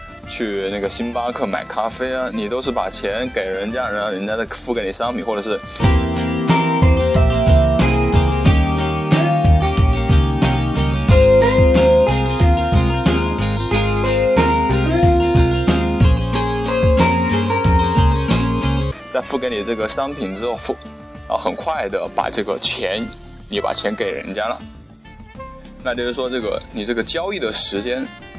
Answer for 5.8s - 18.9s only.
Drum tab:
HH |x-x-x-x-x-x-x-o-|x-x-x-x-x-x-x-o-|x-x-x-x-x-x-x-x-|x-x-x-x-x-x-x-x-|
SD |----o-------o---|----o-------o---|----o---o---o---|----o---o---o---|
BD |o-----o-o-o---o-|o-----o-o-o-----|o--o----o-o-----|--------o-o---o-|

HH |x-x-x-x-x-x-x-x-|
SD |----o---o---o---|
BD |---o----o-o-----|